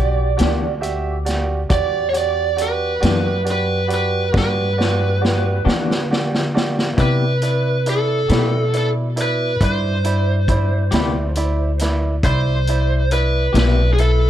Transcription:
Already playing: upright bass B1, grand piano F#4 G4 D5, lead electric guitar D5
0.37 upright bass D2, clean electric guitar E3 B3 D4 G4, grand piano F#4 G4 D5, closed hi-hat
0.41 snare
0.81 grand piano F#4 G4 E5, closed hi-hat
1.25 grand piano F#4 G4 D5, snare, closed hi-hat
1.69 upright bass E2, grand piano F#4 G4 D5, lead electric guitar D5, kick, closed hi-hat
2.09 grand piano F#4 G4, lead electric guitar C#5
2.14 grand piano D5, lead electric guitar D5, closed hi-hat
2.56 grand piano F#4 G4 D5, closed hi-hat
2.62 lead electric guitar B4
3.00 upright bass F#2, clean electric guitar E3 B3 D4 G4, grand piano F#4 G4 D5, closed hi-hat
3.05 snare
3.44 grand piano F#4 G4 D5, closed hi-hat
3.51 lead electric guitar B4
3.87 grand piano F#4 G4 D5, closed hi-hat
3.94 lead electric guitar B4
4.32 upright bass G2, grand piano F#4 G4 D5, kick
4.36 lead electric guitar B4, snare
4.78 grand piano F#4 G4 D5, snare
5.21 grand piano F#4 G4 D5, snare
5.65 upright bass D3, clean electric guitar E3 B3 D4 G4, grand piano F#4 G4 D5, snare
5.91 snare
6.10 grand piano F#4 G4 D5, snare
6.35 snare
6.54 grand piano F#4 G4 D5, snare
6.79 snare
6.97 clean electric guitar C3 B3 E4 G4, upright bass C3, grand piano E4 B4 D5, kick, closed hi-hat
7.01 lead electric guitar B4
7.42 grand piano E4 B4 D5, closed hi-hat
7.86 grand piano E4 B4 D5, lead electric guitar A4, closed hi-hat
8.28 upright bass B2, clean electric guitar C3 B3 E4 G4, grand piano E4 B4 D5, snare, closed hi-hat
8.73 grand piano E4 B4 D5, closed hi-hat
8.77 lead electric guitar A4
9.16 grand piano E4 B4 D5, closed hi-hat
9.22 lead electric guitar B4
9.61 upright bass G2, grand piano E4 D5 B5, lead electric guitar C5, kick, closed hi-hat
10.04 grand piano E4 D5 B5, closed hi-hat
10.48 grand piano E4 D5 B5, kick, closed hi-hat
10.91 upright bass D2, clean electric guitar C3 B3 E4 G4, grand piano E4 D5 B5, snare, closed hi-hat
11.35 grand piano E4 D5 B5, closed hi-hat
11.79 grand piano E4 B4 D5, snare, closed hi-hat
12.23 upright bass C2, grand piano E4 D5 B5, lead electric guitar C5, kick, closed hi-hat
12.67 grand piano E4 D5 B5, closed hi-hat
13.11 grand piano E4 B4 D5, lead electric guitar B4, closed hi-hat
13.53 upright bass B1, clean electric guitar C3 B3 E4 G4, grand piano E4 B4 D5, lead electric guitar B4, closed hi-hat
13.57 snare
13.93 lead electric guitar G#4
13.98 grand piano E4 B4 E5, lead electric guitar A4, closed hi-hat

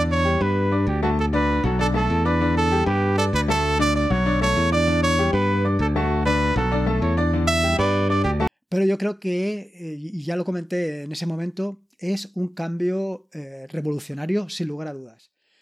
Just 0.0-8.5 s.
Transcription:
Already playing: picked electric bass E2, upright piano D3 D4 D5
0.11 trumpet C#5
0.25 upright piano G3 G4 G5
0.41 picked electric bass G2, upright piano B3 B4 B5, trumpet B4
0.71 upright piano D4 D5 D6
0.87 picked electric bass D2, trumpet G4
1.03 upright piano A3 A4 A5, trumpet F#4
1.19 trumpet A4
1.33 upright piano D3 D4 D5, trumpet B4
1.64 picked electric bass B1, upright piano F#3 F#4 F#5, trumpet A4
1.79 upright piano D3 D4 D5, trumpet A4
1.94 upright piano A3 A4 A5, trumpet A4
2.10 picked electric bass E2
2.25 upright piano D4 D5 D6, trumpet B4
2.40 upright piano D3 D4 D5
2.57 trumpet A4
2.71 upright piano G3 G4 G5
2.86 picked electric bass G2, upright piano B3 B4 B5, trumpet G4
3.18 upright piano D4 D5 D6, trumpet A4
3.33 picked electric bass D2, trumpet B4
3.48 upright piano A3 A4 A5, trumpet A4
3.79 upright piano D3 D4 D5, trumpet D5
3.95 trumpet D5
4.10 picked electric bass B1, upright piano F#3 F#4 F#5, trumpet C#5
4.26 upright piano D3 D4 D5
4.41 upright piano A3 A4 A5, trumpet C#5
4.57 picked electric bass E2
4.72 upright piano D4 D5 D6, trumpet D5
4.87 upright piano D3 D4 D5
5.03 trumpet C#5
5.19 upright piano G3 G4 G5
5.33 picked electric bass G2, upright piano B3 B4 B5, trumpet B4
5.65 upright piano D4 D5 D6
5.79 picked electric bass D2, trumpet A4
5.96 upright piano A3 A4 A5, trumpet F#4
6.25 upright piano D3 D4 D5, trumpet B4
6.56 picked electric bass B1, upright piano F#3 F#4 F#5, trumpet A4
6.71 upright piano D3 D4 D5
6.86 upright piano A3 A4 A5, trumpet A4
7.02 picked electric bass E2, trumpet C#5
7.17 upright piano D4 D5 D6
7.33 upright piano D3 D4 D5
7.47 trumpet E5
7.63 upright piano G3 G4 G5
7.79 picked electric bass G2, upright piano B3 B4 B5, trumpet D5
8.09 upright piano D4 D5 D6, trumpet D5
8.24 picked electric bass D2, trumpet G4
8.40 upright piano A3 A4 A5, trumpet F#4

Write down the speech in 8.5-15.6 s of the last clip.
pero yo creo que, eh, y ya lo comenté en ese momento, es un cambio eh, revolucionario sin lugar a dudas.